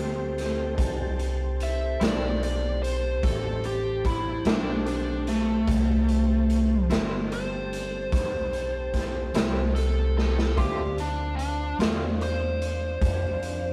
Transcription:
0.00 0.74 D2 medium
0.00 0.75 A3 medium
0.00 0.75 C4 medium
0.00 0.74 G4 medium
0.38 snare soft
0.38 closed hi-hat medium
0.76 1.97 C2 medium
0.76 5.63 C4 medium
0.76 5.63 G4 medium
0.76 5.63 A4 medium
0.76 kick loud
0.76 closed hi-hat medium
1.19 closed hi-hat medium
1.60 2.01 E5 medium
1.60 closed hi-hat medium
2.00 3.20 B1 medium
2.00 2.26 A2 soft
2.00 2.26 G3 soft
2.00 2.25 C4 medium
2.00 2.25 E4 medium
2.00 2.42 D5 medium
2.00 snare medium
2.00 closed hi-hat medium
2.43 2.82 D5 medium
2.43 closed hi-hat medium
2.83 3.22 C5 medium
2.83 closed hi-hat medium
3.23 4.42 A1 medium
3.23 3.63 A4 medium
3.23 kick loud
3.23 closed hi-hat medium
3.64 4.05 G4 medium
3.64 closed hi-hat soft
4.05 4.45 E4 medium
4.05 kick medium
4.05 closed hi-hat medium
4.45 5.64 B1 medium
4.45 4.71 A2 soft
4.45 4.71 G3 medium
4.45 4.71 C4 medium
4.45 4.86 D4 medium
4.45 4.71 E4 medium
4.45 snare loud
4.45 closed hi-hat medium
4.86 5.27 D4 medium
4.86 closed hi-hat medium
5.27 6.87 A3 medium
5.27 snare soft
5.27 closed hi-hat medium
5.67 6.86 C2 medium
5.67 10.53 C4 medium
5.67 10.53 G4 medium
5.67 10.53 A4 medium
5.67 kick loud
5.67 closed hi-hat medium
6.08 closed hi-hat medium
6.50 closed hi-hat medium
6.89 8.09 G1 medium
6.89 7.16 A2 medium
6.89 7.15 G3 medium
6.89 7.15 C4 medium
6.89 7.15 E4 medium
6.89 snare medium
6.89 closed hi-hat medium
7.32 9.73 C5 medium
7.32 closed hi-hat medium
7.73 closed hi-hat medium
8.12 9.31 B1 medium
8.12 kick loud
8.12 closed hi-hat medium
8.53 closed hi-hat soft
8.94 kick medium
8.94 snare soft
8.94 closed hi-hat medium
9.34 10.53 C2 medium
9.34 9.60 A2 medium
9.34 9.60 G3 medium
9.34 9.60 C4 medium
9.34 9.60 E4 medium
9.34 snare medium
9.34 closed hi-hat medium
9.75 10.15 A4 medium
9.75 closed hi-hat medium
10.18 10.57 A4 medium
10.18 snare medium
10.39 snare medium
10.56 11.76 D2 medium
10.56 10.81 D3 medium
10.56 10.82 A3 medium
10.56 10.82 C4 medium
10.56 13.72 C4 medium
10.56 13.72 D4 medium
10.56 13.72 F4 medium
10.56 10.82 F4 medium
10.56 10.97 G4 medium
10.56 kick loud
10.56 closed hi-hat medium
10.98 11.35 D4 medium
10.98 closed hi-hat medium
11.36 11.77 D4 medium
11.36 closed hi-hat medium
11.79 12.98 E2 medium
11.79 12.05 D3 soft
11.79 12.05 A3 medium
11.79 12.05 C4 medium
11.79 12.04 F4 medium
11.79 snare loud
11.79 closed hi-hat medium
12.21 13.72 C5 medium
12.21 closed hi-hat medium
12.62 closed hi-hat medium
13.01 13.72 F2 medium
13.01 kick loud
13.01 closed hi-hat medium
13.43 closed hi-hat medium

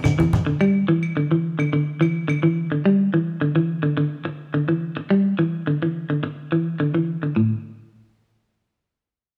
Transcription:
0.04 0.16 D3 medium
0.04 low conga medium
0.04 claves medium
0.04 shekere medium
0.19 0.41 E3 medium
0.19 high conga medium
0.33 low conga medium
0.33 shekere soft
0.47 0.58 D3 medium
0.61 0.83 G3 medium
0.61 claves medium
0.88 1.11 E3 medium
1.03 claves medium
1.17 1.28 D3 medium
1.31 1.54 E3 medium
1.59 1.70 D3 medium
1.59 claves medium
1.73 1.96 D3 medium
2.01 2.23 E3 medium
2.01 claves medium
2.28 2.40 D3 medium
2.28 claves medium
2.43 2.66 E3 medium
2.72 2.83 D3 medium
2.86 3.08 G3 medium
3.14 3.36 E3 medium
3.41 3.53 D3 medium
3.56 3.78 E3 medium
3.83 3.94 D3 medium
3.97 4.20 D3 medium
4.25 muted clean electric guitar stroke medium
4.54 4.66 D3 medium
4.69 4.91 E3 medium
4.97 muted clean electric guitar stroke medium
5.10 5.33 G3 medium
5.39 5.61 E3 medium
5.67 5.79 D3 medium
5.83 6.04 E3 medium
6.10 6.21 D3 medium
6.24 muted clean electric guitar stroke medium
6.52 6.74 E3 medium
6.80 6.91 D3 medium
6.94 7.17 E3 medium
7.23 7.34 D3 medium
7.36 7.53 A2 medium

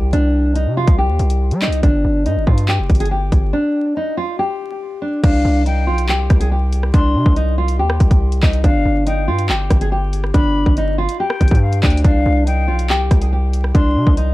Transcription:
0.00 0.12 C2 loud
0.00 0.11 G4 medium
0.13 0.68 C2 loud
0.13 0.53 D4 loud
0.13 closed hi-hat medium
0.56 0.74 D#4 medium
0.56 closed hi-hat medium
0.66 0.86 C3 loud
0.77 0.95 F4 medium
0.87 1.10 C2 loud
0.87 kick loud
0.87 closed hi-hat medium
0.98 1.58 G4 medium
1.09 1.19 D#2 loud
1.19 1.53 C2 loud
1.19 closed hi-hat medium
1.30 closed hi-hat medium
1.51 1.69 G3 loud
1.51 closed hi-hat medium
1.62 1.80 D#4 medium
1.62 clap loud
1.62 closed hi-hat medium
1.67 1.82 C2 loud
1.73 closed hi-hat medium
1.83 2.04 G1 loud
1.83 2.23 D4 medium
1.83 kick loud
1.83 closed hi-hat medium
2.04 2.27 G1 loud
2.26 2.38 G2 loud
2.26 2.44 D#4 medium
2.26 closed hi-hat medium
2.36 2.46 G1 loud
2.47 2.80 G2 loud
2.47 2.65 F4 medium
2.47 kick medium
2.58 closed hi-hat medium
2.68 2.98 G4 medium
2.68 clap loud
2.79 2.89 F1 loud
2.90 3.30 G1 loud
2.90 kick loud
2.90 closed hi-hat medium
2.95 closed hi-hat medium
3.00 3.09 G#4 medium
3.00 closed hi-hat medium
3.05 closed hi-hat medium
3.11 3.51 G4 medium
3.32 3.53 G1 loud
3.32 kick medium
3.32 closed hi-hat medium
3.53 3.93 D4 loud
3.97 4.15 D#4 medium
4.17 4.35 F4 medium
4.39 4.99 G4 medium
5.02 5.20 D4 medium
5.23 5.44 C2 loud
5.23 5.64 D4 loud
5.23 5.63 F5 loud
5.23 kick loud
5.23 closed hi-hat medium
5.23 crash loud
5.45 5.89 C2 loud
5.66 5.84 D#4 medium
5.66 6.06 G5 loud
5.66 closed hi-hat medium
5.87 6.10 B1 loud
5.87 6.05 F4 medium
5.98 closed hi-hat medium
6.09 6.29 C2 loud
6.09 6.39 G4 medium
6.09 clap loud
6.30 6.91 C2 loud
6.30 kick loud
6.30 cross-stick medium
6.30 closed hi-hat medium
6.40 6.50 G#4 medium
6.40 closed hi-hat medium
6.52 6.91 G4 medium
6.73 closed hi-hat medium
6.83 cross-stick medium
6.94 7.17 C2 loud
6.94 7.34 D4 loud
6.94 7.34 C6 loud
6.94 kick loud
6.94 closed hi-hat medium
7.15 7.25 C3 loud
7.26 7.80 C2 loud
7.26 kick loud
7.36 7.55 D#4 medium
7.36 closed hi-hat medium
7.58 7.76 F4 medium
7.68 closed hi-hat medium
7.79 7.99 D#2 loud
7.79 8.39 G4 medium
7.90 cross-stick loud
8.00 8.10 C2 loud
8.00 kick loud
8.00 closed hi-hat medium
8.11 8.41 C2 loud
8.11 kick loud
8.11 closed hi-hat medium
8.32 closed hi-hat medium
8.43 8.63 C2 loud
8.43 8.61 D#4 medium
8.43 kick loud
8.43 clap loud
8.43 open hi-hat medium
8.53 closed hi-hat medium
8.64 8.84 G1 loud
8.64 9.04 D4 loud
8.64 9.04 F5 loud
8.64 kick loud
8.64 closed hi-hat medium
8.85 9.29 G1 loud
9.07 9.25 D#4 medium
9.07 9.47 G5 medium
9.07 closed hi-hat medium
9.28 9.51 G2 medium
9.28 9.46 F4 medium
9.39 closed hi-hat medium
9.49 9.69 G1 loud
9.49 9.79 G4 medium
9.49 clap loud
9.70 10.32 G1 loud
9.70 kick loud
9.70 cross-stick medium
9.70 closed hi-hat medium
9.81 9.90 G#4 medium
9.81 closed hi-hat medium
9.92 10.32 G4 medium
10.13 closed hi-hat medium
10.24 cross-stick medium
10.34 10.65 G1 loud
10.34 10.74 D4 loud
10.34 10.74 B5 loud
10.34 kick loud
10.34 closed hi-hat medium
10.66 11.07 G1 loud
10.66 kick loud
10.77 10.95 D#4 medium
10.77 closed hi-hat medium
10.98 11.16 F4 medium
11.09 closed hi-hat medium
11.20 11.80 G4 medium
11.20 11.59 G5 medium
11.30 cross-stick loud
11.41 11.51 G1 loud
11.41 kick loud
11.41 closed hi-hat medium
11.48 11.82 G2 loud
11.48 kick loud
11.48 closed hi-hat medium
11.55 closed hi-hat soft
11.62 11.82 F5 medium
11.73 closed hi-hat medium
11.83 12.04 D2 loud
11.83 12.01 D4 medium
11.83 12.03 G5 medium
11.83 kick medium
11.83 clap loud
11.83 closed hi-hat medium
11.90 closed hi-hat medium
11.97 closed hi-hat medium
12.04 12.25 C2 loud
12.04 12.45 D4 loud
12.04 12.44 F5 loud
12.04 kick loud
12.04 closed hi-hat medium
12.26 12.70 C2 loud
12.47 12.65 D#4 medium
12.47 12.87 G5 loud
12.47 closed hi-hat medium
12.68 12.91 B1 loud
12.68 12.86 F4 medium
12.79 closed hi-hat medium
12.90 13.10 C2 loud
12.90 13.20 G4 medium
12.90 clap loud
13.11 13.72 C2 loud
13.11 kick loud
13.11 cross-stick medium
13.11 closed hi-hat medium
13.21 13.30 G#4 medium
13.21 closed hi-hat medium
13.33 13.72 G4 medium
13.53 closed hi-hat medium
13.64 cross-stick medium
13.75 13.97 C2 loud
13.75 14.15 D4 loud
13.75 14.15 C6 loud
13.75 kick loud
13.75 closed hi-hat medium
13.96 14.06 C3 loud
14.07 14.34 C2 loud
14.07 kick loud
14.17 14.34 D#4 medium
14.17 closed hi-hat medium

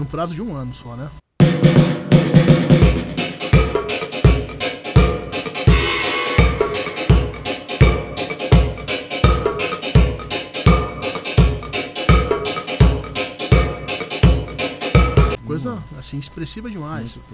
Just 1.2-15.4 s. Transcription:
1.40 snare medium
1.63 snare soft
1.76 snare medium
2.12 snare medium
2.34 snare medium
2.48 snare medium
2.70 snare medium
2.82 kick loud
2.82 closed hi-hat medium
2.82 cowbell medium
3.17 closed hi-hat medium
3.40 closed hi-hat medium
3.53 kick loud
3.53 cross-stick loud
3.53 closed hi-hat medium
3.75 cowbell medium
3.89 closed hi-hat medium
4.12 closed hi-hat medium
4.24 kick loud
4.24 closed hi-hat medium
4.24 cowbell medium
4.60 closed hi-hat medium
4.84 closed hi-hat soft
4.96 kick loud
4.96 cross-stick medium
4.96 closed hi-hat medium
4.96 cowbell medium
5.32 closed hi-hat medium
5.55 closed hi-hat medium
5.67 kick loud
5.67 crash medium
5.67 cowbell medium
6.03 closed hi-hat medium
6.25 closed hi-hat medium
6.38 kick loud
6.38 cross-stick loud
6.38 closed hi-hat medium
6.61 cowbell medium
6.74 closed hi-hat medium
6.96 closed hi-hat medium
7.10 kick loud
7.10 closed hi-hat medium
7.10 cowbell medium
7.45 closed hi-hat medium
7.69 closed hi-hat soft
7.81 kick loud
7.81 cross-stick loud
7.81 closed hi-hat medium
7.81 cowbell medium
8.17 closed hi-hat medium
8.39 closed hi-hat medium
8.52 kick loud
8.52 closed hi-hat medium
8.52 cowbell medium
8.88 closed hi-hat medium
9.10 closed hi-hat medium
9.24 kick loud
9.24 cross-stick loud
9.24 closed hi-hat medium
9.46 cowbell medium
9.59 closed hi-hat medium
9.82 closed hi-hat medium
9.95 kick loud
9.95 closed hi-hat medium
9.95 cowbell medium
10.31 closed hi-hat medium
10.54 closed hi-hat soft
10.66 kick loud
10.66 cross-stick loud
10.66 closed hi-hat medium
10.66 cowbell medium
11.02 closed hi-hat medium
11.25 closed hi-hat medium
11.38 kick loud
11.38 closed hi-hat medium
11.38 cowbell medium
11.73 closed hi-hat medium
11.96 closed hi-hat medium
12.09 kick loud
12.09 cross-stick loud
12.09 closed hi-hat loud
12.31 cowbell medium
12.45 closed hi-hat medium
12.67 closed hi-hat medium
12.80 kick loud
12.80 closed hi-hat medium
12.80 cowbell medium
13.15 closed hi-hat medium
13.39 closed hi-hat medium
13.52 kick loud
13.52 cross-stick medium
13.52 closed hi-hat medium
13.52 cowbell medium
13.88 closed hi-hat medium
14.10 closed hi-hat medium
14.23 kick loud
14.23 closed hi-hat medium
14.23 cowbell medium
14.59 closed hi-hat medium
14.81 closed hi-hat medium
14.95 kick loud
14.95 cross-stick loud
14.95 closed hi-hat loud
15.17 kick medium
15.17 cross-stick medium
15.17 cowbell medium
15.30 closed hi-hat medium

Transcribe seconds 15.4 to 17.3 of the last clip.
Coisa assim expressiva demais.